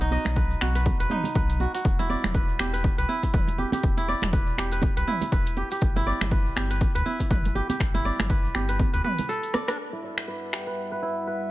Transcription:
Already playing: B1 F#4 B4
0.01 D#4, closed hi-hat, muted conga, cabasa
0.11 D#5, high conga
0.25 B1, finger snap, closed hi-hat, mid tom, low conga, cabasa
0.36 B4, kick, muted conga, cabasa
0.51 cabasa
0.61 B1 F#4, finger snap, high conga
0.75 B4, closed hi-hat, cabasa
0.85 kick, muted conga, high conga, cabasa
1.00 F#1 B4, closed hi-hat, cabasa
1.10 D#4, mid tom, high conga
1.24 closed hi-hat, muted conga, low conga, cabasa
1.35 B1 B4, kick, cabasa
1.50 closed hi-hat, cabasa
1.60 F#4, muted conga
1.74 F#4, closed hi-hat, cabasa
1.85 E1, kick, cabasa
1.99 E4, closed hi-hat, muted conga, low conga, cabasa
2.10 D5, high conga
2.24 E1, finger snap, closed hi-hat, mid tom, low conga, cabasa
2.34 B4, kick, muted conga, cabasa
2.49 cabasa
2.59 E1 G4, finger snap, high conga
2.73 B4, closed hi-hat, cabasa
2.84 kick, muted conga, cabasa
2.98 B1 B4, closed hi-hat, cabasa
3.09 E4, high conga
3.23 kick, closed hi-hat, muted conga, cabasa
3.33 E1 B4, kick, mid tom, cabasa
3.47 closed hi-hat, low conga, cabasa
3.58 G4, muted conga, high conga
3.72 G4, closed hi-hat, high conga, cabasa
3.83 E1, kick, cabasa
3.97 E4, closed hi-hat, muted conga, cabasa
4.08 D5, high conga
4.22 E1, finger snap, closed hi-hat, mid tom, low conga, cabasa
4.33 B4, kick, muted conga, cabasa
4.46 cabasa
4.58 E1 G4, finger snap, high conga
4.71 B4, closed hi-hat, cabasa
4.82 kick, muted conga, high conga, cabasa
4.97 B1 B4, closed hi-hat, cabasa
5.07 E4, mid tom, high conga
5.21 closed hi-hat, muted conga, low conga, cabasa
5.32 E1 B4, kick, cabasa
5.46 closed hi-hat, cabasa
5.57 G4, muted conga
5.71 G4, closed hi-hat, cabasa
5.81 G1, kick, cabasa
5.96 E4, closed hi-hat, muted conga, low conga, cabasa
6.07 D5, high conga
6.21 G1, finger snap, closed hi-hat, mid tom, low conga, cabasa
6.31 B4, kick, muted conga, cabasa
6.46 cabasa
6.56 G1 G4, finger snap, high conga
6.70 B4, closed hi-hat, cabasa
6.81 kick, muted conga, cabasa
6.95 D2 B4, closed hi-hat, cabasa
7.06 E4, high conga
7.20 kick, closed hi-hat, muted conga, cabasa
7.31 G1 B4, kick, mid tom, cabasa
7.45 closed hi-hat, low conga, cabasa
7.55 G4, muted conga, high conga
7.69 G4, closed hi-hat, high conga, cabasa
7.80 G1, finger snap, kick, cabasa
7.94 E4, closed hi-hat, muted conga, low conga, cabasa
8.05 D5, high conga
8.19 G1, finger snap, closed hi-hat, mid tom, low conga, cabasa
8.30 B4, kick, muted conga, cabasa
8.45 cabasa
8.55 G1 G4, finger snap, high conga
8.69 B4, closed hi-hat, cabasa
8.79 kick, muted conga, high conga, cabasa
8.93 D2 B4, closed hi-hat, cabasa
9.04 B4, mid tom, high conga
9.19 closed hi-hat, muted conga, low conga, cabasa
9.29 A4, cabasa
9.43 closed hi-hat, cabasa
9.54 D5, cross-stick, muted conga
9.68 D4, cross-stick, closed hi-hat, cabasa
9.79 G3 B4 E5 F#5
9.93 E4
10.03 D5
10.18 finger snap
10.28 B4
10.53 G4, finger snap
10.67 B4
10.92 B4
11.02 E4
11.27 B4

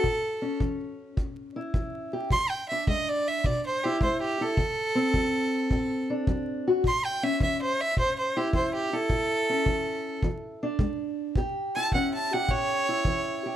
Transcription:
Already playing: A4
0.04 A2, kick
0.42 C#4
0.60 E3, kick
1.17 A2, kick
1.56 E4
1.74 E3, kick
2.13 G4
2.31 E3 C6, kick
2.49 G5
2.69 D4 E5
2.87 G#3 D#5, kick
3.08 D5
3.27 E5
3.44 B2 D5, kick
3.66 C5
3.84 E4 G4
4.01 G#3 C5, kick
4.21 G4
4.41 E4 A4
4.57 D3, kick
4.95 C4
5.14 F#3, kick
5.71 A2, kick
6.10 D4
6.27 F#3, kick
6.67 F#4
6.84 A2 C6, kick
7.05 G5
7.23 C#4 E5
7.40 E3 E5, kick
7.61 C5
7.81 E5
7.97 A2 C5, kick
8.18 C5
8.37 E4 G4
8.53 E3 C5, kick
8.74 G4
8.93 E4 A4
9.10 A2, kick
9.50 C#4
9.66 E3, kick
10.22 E3, kick
10.63 D4
10.79 G#3, kick
11.36 A2 G4, kick
11.75 E4 A5
11.92 E3 C#4 F#5, kick
12.14 A5
12.33 G4 F#5
12.49 A2 C#5, kick
12.89 E4
13.05 E3, kick
13.46 G4

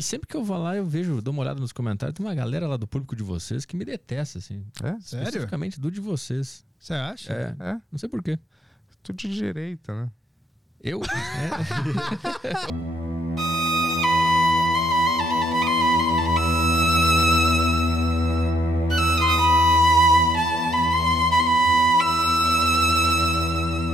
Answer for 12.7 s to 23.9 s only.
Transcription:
Already playing: E2
12.90 E2
13.38 D#6
14.03 B5
14.75 C6
14.91 B5
15.06 C6
15.20 A5
15.30 B5
15.41 A5
15.53 B5
15.62 D#6
15.67 C6
15.81 B5
15.99 C6
16.09 B5
16.18 A5
16.26 B5
16.36 E6
18.90 F#6
18.98 E6
19.17 C6 D#6
19.28 D#6
19.38 B5
20.36 A5
20.73 B5
20.92 C6
21.31 B5
21.40 C6
21.47 B5
21.77 E2
22.00 E6

